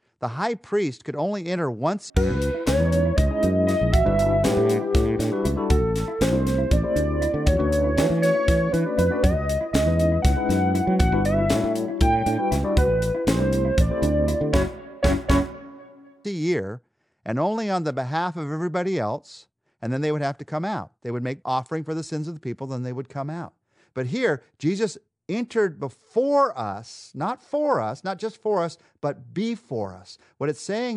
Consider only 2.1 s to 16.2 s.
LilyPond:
<<
  \new Staff \with { instrumentName = "Analog synth lead" } { \time 7/8 \key fis \phrygian \tempo 4 = 119 b'4 cis''4 dis''4 dis''8 | e''4 g'2 r8 | a'4 c''4 d''4. | cis''4. cis''4 b'8 b'8 |
dis''4 dis''4 fis''4. | fis''8 e''4 r8 g''4 r8 | b'4 c''4 d''4. | cis''8 r8 cis''8 cis''8 r4. | }
  \new Staff \with { instrumentName = "Clean electric guitar" } { \time 7/8 \key fis \phrygian fis'8 r16 e'8 dis'8 e'8 r16 dis'8 e'8 | fis'8 r16 e'8 d'8 e'8 r16 d'8 e'8 | fis'8 r16 e'8 d'8 e'8 r16 d'8 e'8 | fis'8 r16 e'8 d'8 e'8 r16 d'8 e'8 |
fis'8 r16 e'8 dis'8 e'8 r16 dis'8 e'8 | fis'8 r16 e'8 d'8 e'8 r16 d'8 e'8 | fis'8 r16 e'8 d'8 e'8 r16 d'8 e'8 | <cis' e' fis'>8 r8 <cis' e' fis'>8 <cis' e' fis'>8 r4. | }
  \new Staff \with { instrumentName = "Tine electric piano" } { \time 7/8 \key fis \phrygian r4 r16 <gis cis' dis' e' b'>8. r16 <gis cis' dis' e' gis'>4~ <gis cis' dis' e' gis'>16 | r16 <g d' e' fis' b'>8. <g d' e' b' fis''>4. r16 <g d' e' fis' b'>8 <g d' e' fis' a'>16 | r4 r16 <a c' e' g' c''>8. r16 <a c' e' g' c''>4~ <a c' e' g' c''>16 | r16 <a cis' d' fis' b'>8. <a cis' d' fis' b'>4. r16 <a cis' d' fis' d''>8 <a cis' d' fis' d''>16 |
r4 r16 <gis cis' dis' e' b'>8. r16 <gis cis' dis' e' b'>4~ <gis cis' dis' e' b'>16 | r16 <g d' e' fis' b'>8. <g d' e' fis' cis''>4. r16 <g d' e' fis' b'>8 <g d' e' fis' d''>16 | r4 r16 <a c' e' g' c''>8. r16 <a c' e' g' c''>4~ <a c' e' g' c''>16 | <cis' e' fis'>8 r8 <cis' e' fis'>8 <cis' e' fis'>8 r4. | }
  \new Staff \with { instrumentName = "Fretless electric bass" } { \clef bass \time 7/8 \key fis \phrygian fis,16 cis,8 r16 cis,16 e,8. cis,16 r16 fis,8. ais,,16 | a,,16 g,,8. a,16 a,8 r16 a,8 a,16 r16 cis,16 r16 | d,16 a,,8 r16 a,,16 c,8. a,,16 r16 d,8. d16 | e,16 d,8. e16 e8 r16 e8 e16 r16 eis,16 r16 |
fis,16 cis,8 r16 cis,16 e,8. cis,16 r16 fis,8. fis16 | a,,16 g,,8. a,16 a,8 r16 a,8 a,16 r16 cis,16 r16 | d,16 a,,8 r16 a,,16 c,8. a,,16 r16 d,8. d16 | fis,,16 r8. fis,,16 r16 fis,,16 r4. r16 | }
  \new DrumStaff \with { instrumentName = "Drums" } \drummode { \time 7/8 <cymc bd>8 hh8 <hh sn>8 hh8 <hh bd>8 hh8 <hh sn>8 | <hh bd>8 hh8 <hh sn>8 hh8 <hh bd sn>8 <hh sn>8 hh8 | <hh bd>8 <hh sn>8 <hh sn>8 <hh sn>8 <hh bd>8 hh8 hh8 | <hh bd>8 hh8 <hh sn>8 <hh sn>8 <hh bd sn>8 hh8 hh8 |
<hh bd>8 hh8 <hh sn>8 hh8 <hh bd sn>8 <hh sn>8 hh8 | <hh bd>8 hh8 <hh sn>8 hh8 <hh bd>8 hh8 <hh sn>8 | <hh bd>8 hh8 <hh sn>8 hh8 <hh bd>8 hh8 hh8 | <bd sn>4 <bd sn>8 <bd sn>8 r4. | }
>>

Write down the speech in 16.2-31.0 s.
a year and only on the behalf of everybody else, and then they would have to come out. They would make offering for the sins of the people, then they would come out. But here, Jesus entered before us, not for us, not just for us, but before us. What it's saying